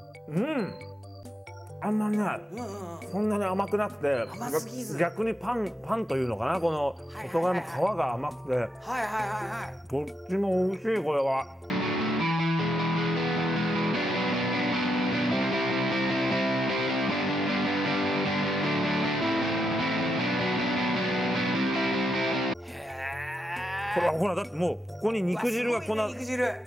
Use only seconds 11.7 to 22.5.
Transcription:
overdriven electric guitar
Already playing: B2 A3 D4
11.81 F#3
12.01 A3
12.20 E3
12.39 E3
12.59 G#3
12.79 E3
12.97 G#3
13.16 B3
13.36 E3
13.56 G#3
13.74 E3
13.93 B2 F#3 B3 D4
14.14 F#3 B3 D4
14.33 B2 F#3 B3 D4
14.52 F#3 B3 D4
14.72 B2 F#3 B3 D4
15.12 B2 F#3 B3 D4
15.31 C3 G3 C4 E4
15.51 C3 G3 C4 E4
15.70 G3 C4 E4
15.90 C3 G3 C4 E4
16.10 G3 C4 E4
16.30 C3 G3 C4 E4
16.68 C3 G3 C4 E4
16.88 G3 C4 E4
17.08 G2 D3 G3 B3 D4
17.28 G3 B3 D4
17.46 D3 G3 B3 D4
17.65 G3 B3 D4
17.85 G2 D3 G3 B3 D4
18.25 D3 G3 B3 D4
18.43 G3 B3 D4
18.63 D3 F#3 A3 D4
18.83 F#3 A3 D4
19.02 D3 F#3 A3 D4
19.22 A2 E3 A3 C4 E4
19.41 A2 E3 A3 C4 E4
19.79 E3 A3 C4 E4
19.98 A3 C4 E4
20.18 B2 F#3 B3 D4
20.39 F#3 B3 D4
20.58 B2 F#3 B3 D4
20.76 F#3 B3 D4
20.95 B2 F#3 B3 D4
21.34 B2 F#3 B3 D4
21.55 C3 G3 C4 E4
21.74 C3 G3 C4 E4
21.93 G3 C4 E4
22.13 C3 G3 C4 E4
22.33 G3 C4 E4

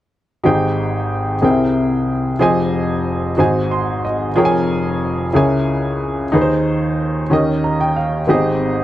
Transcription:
upright piano
0.44 G#1 G#2 D#4 G4 G#4 C5 G5
1.41 C2 C3 D#4 G#4 A#4 C5 G5
1.48 E4
2.39 F1 F2 F4 G#4 C5 D#5 G#5
3.37 G#1 G#2 F#4 G#4 C5 D#5 G#5
3.71 C6
4.05 D#5
4.36 F1 F2 F4 G#4 A#4 C#5 G5
4.45 G#5
5.33 C#2 C#3 E4 G#4 A#4 C#5 G#5
6.32 D#2 D#3 D#4 G#4 B4
6.41 C5
7.30 D#2 D#3 C#4 D#4 G4 A#4 D#5
7.64 A#5
7.81 G5
7.96 F5
8.27 G#1 G#2 B3 D#4 G4 G#4 D#5
8.34 C4

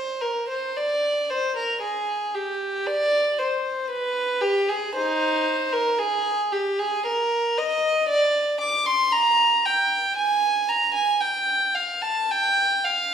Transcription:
violin
Already playing: C5
0.21 A#4
0.48 C5
0.77 D5
1.30 C5
1.56 A#4
1.82 G#4
2.35 G4
2.87 D5
3.39 C5
3.90 B4
4.41 G4
4.69 G#4
4.95 D#4 C5
5.72 A#4
5.98 G#4
6.52 G4
6.79 G#4
7.06 A#4
7.57 D#5
8.08 D5
8.61 D6
8.86 C6
9.12 A#5
9.65 G5
10.16 G#5
10.68 A#5
10.94 G#5
11.20 G5
11.75 F5
12.02 A5
12.31 G5
12.84 F5

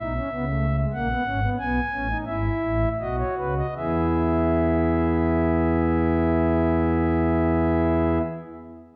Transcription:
pipe organ
Already playing: E5
0.00 B1 B2 D#4
0.16 C#4
0.31 C#2 C#3 B3
0.47 A3
0.78 G#3
0.93 A#1 A#2 A#3 F#5
1.09 B3
1.25 G#1 G#2 C#4
1.43 B3
1.59 B1 B2 B3 G#5
1.92 A1 A2 C#4
2.09 D#4
2.26 G#1 G#2 E4 E5
2.62 A1 A2
3.00 B1 B2 F#4 D#5
3.18 C#5
3.37 C#2 C#3 B4
3.57 D#5
3.76 E2 E3 B3 E4 G#4 E5

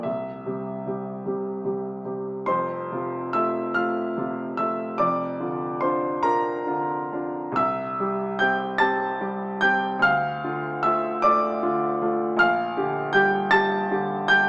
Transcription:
grand piano
0.03 C2 E5
0.46 C3 G3 G4
0.86 C3 G3 G4
1.26 C3 G3 G4
1.65 C3 G3 G4
2.05 C3 G3 G4
2.46 F1 F2 C5 C6
2.92 C3 F4
3.33 A3 F4 E5 E6
3.74 A3 F4 F5 F6
4.18 C3 F4
4.57 A3 F4 E5 E6
4.98 F1 F2 D5 D6
5.40 D3 F4
5.81 D4 F4 C5 C6
6.23 D4 F4 A#4 A#5
6.67 D3 F4
7.12 D4 F4
7.52 C2
7.56 E5 E6
8.00 G3 G4
8.39 C4 G4 G5 G6
8.78 C4 G4 A5 A6
9.21 G3 G4
9.61 C4 G4 G5 G6
9.99 D2 F6
10.03 F5
10.44 D3 F4
10.83 A3 F4 E5 E6
11.22 A3 F4 D5 D6
11.63 D3 F4
12.02 A3 F4
12.36 A#1 F5 F6
12.77 D3 G4
13.13 G3 G4 G5 G6
13.51 G3 G4 A5 A6
13.91 D3 G4
14.28 G3 G4 G5 G6

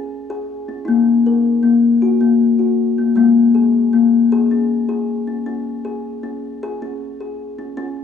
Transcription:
kalimba
Already playing: C#4
0.30 G#4
0.68 C#4
0.85 A#3 D#4
1.26 A#4
1.63 A#3
2.02 F#4
2.21 A#3
2.59 F#4
2.98 A#3
3.15 G#3 A#3
3.55 G#4
3.93 A#3
4.32 G#4
4.51 C#4
4.89 G#4
5.27 C#4
5.46 C#4
5.85 G#4
6.23 C#4
6.63 G#4
6.82 C#4
7.21 G#4
7.59 C#4
7.77 C#4

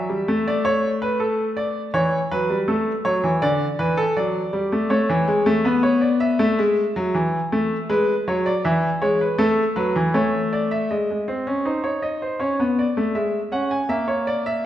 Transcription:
grand piano
Already playing: E5
0.09 G3
0.28 A3
0.48 D5
0.65 C#5
1.02 B4
1.20 A4
1.57 D5
1.94 E3 C#5
2.31 F#3 B4
2.50 G3
2.68 A3 A4
3.05 F#3 C#5
3.24 E3
3.42 D3 D5
3.79 E3 B4
3.97 A4
4.17 F#3 D5
4.53 G3
4.72 A3
4.90 A3 C#5
5.09 E3
5.28 G#3
5.46 A3
5.65 B3 B4
5.83 C#5
6.01 D5
6.20 E5
6.39 A3
6.59 G#3
6.96 F#3
7.14 E3
7.52 A3
7.89 G#3 B4
8.28 F#3 C#5
8.46 D5
8.64 E3 E5
9.02 G#3 C#5
9.21 B4
9.38 A3 A4
9.76 F#3 B4
9.96 E3
10.14 A3 C#5
10.53 D5
10.71 E5
10.91 G#3 D#5
11.11 G#3
11.28 C4
11.47 C#4
11.65 D#4 C5
11.84 C#5
12.02 D#5
12.22 C5
12.39 C#4 C#5
12.60 B3
12.79 D5
12.97 A3
13.15 G#3 E5
13.52 C#4 F#5
13.71 G#5
13.89 A#3 E5
14.08 C#5
14.27 D5
14.46 E5

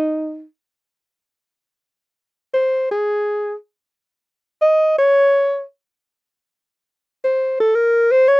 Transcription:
alto saxophone
Already playing: D#4
2.54 C5
2.91 G#4
4.62 D#5
4.98 C#5
7.24 C5
7.60 A4
7.75 A#4
8.11 C5
8.28 C#5

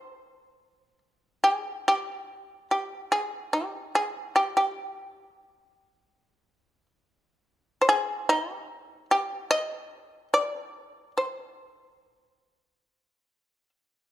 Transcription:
shamisen
Already playing: C5
1.44 G#4
1.88 G4
2.71 G4
3.12 G#4
3.53 G4
3.95 G#4
4.36 G4
4.57 G4
5.41 G#4
5.58 G4
5.86 G#4
6.04 G4
7.81 C5
7.89 G#4
8.29 D#4
8.54 G4
9.11 G4
9.51 D#5
10.34 D5
11.18 C5

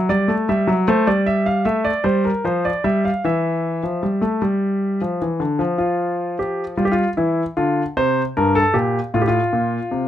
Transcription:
grand piano
0.09 G3 D5
0.28 A3
0.49 G3 E5
0.67 F#3
0.88 A3 C5
1.07 G3 D5
1.26 E5
1.46 F5
1.65 A3 E5
1.85 D5
2.04 G3 C5
2.25 A#4
2.44 F3 C5
2.65 D5
2.84 G3 E5
3.05 F5
3.25 E3 E5
3.83 F3
4.03 G3
4.21 A3
4.42 G3
5.01 F3
5.22 E3
5.40 D3
5.59 F3
5.78 F4
6.39 G4
6.77 G3 F4
6.85 G4
6.92 F4
7.17 E3 E4
7.57 D3 F4
7.97 C3 C5
8.37 G2 A#4
8.55 A4
8.74 A#2 G4
9.14 A2 F4
9.22 G4
9.28 F4
9.53 A#2
9.91 C3

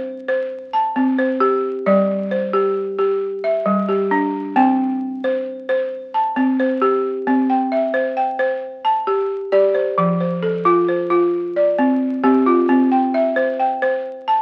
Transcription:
balafon
Already playing: C5 F5
0.28 C5
0.73 A5
0.96 C4
1.18 C5
1.40 G4
1.86 G3 D5
2.31 C5
2.53 G4
2.99 G4
3.44 E5
3.66 G3
3.89 G4
4.11 D4
4.56 C4 G5
5.24 C5
5.69 C5
6.14 A5
6.36 C4
6.60 C5
6.82 G4
7.27 C4
7.50 G5
7.72 E5
7.94 C5
8.17 G5
8.39 C5
8.85 A5
9.07 G4
9.52 G4 D5
9.74 C5
9.98 F3
10.20 C5
10.43 A4
10.65 F4
10.88 C5
11.10 F4
11.56 D5
11.79 C4
12.24 C4 G4
12.46 F4
12.69 C4
12.92 G5
13.14 E5
13.36 C5
13.59 G5
13.82 C5
14.28 A5

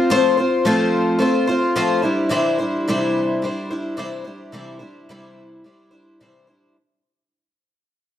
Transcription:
twelve-string acoustic guitar
Already playing: C4 F4
0.10 F3 A3 C4 F4 C5
0.37 C4 F4 C5
0.65 F3 A3 C4 F4 C5
1.19 A3 C4 F4 C5
1.47 C4 F4 C5
1.76 F3 A3 C4 F4 C5
2.02 G3 D4 E4 C5
2.29 C3 E3 G3 D4 E4 C5
2.58 G3 D4 E4 C5
2.88 C3 E3 G3 D4 E4 C5
3.42 G3 D4 E4 C5
3.70 G3 D4 E4 C5
3.97 C3 E3 G3 D4 E4 C5
4.24 G3 D4 E4 C5
4.52 C3 E3 G3 D4 E4 C5
4.79 G3 D4 E4 C5
5.09 C3 E3 G3 D4 E4 C5
5.64 G3 D4 E4 C5
5.91 G3 D4 E4 C5
6.20 C3 E3 G3 D4 E4 C5
6.47 G3 D4 E4 C5

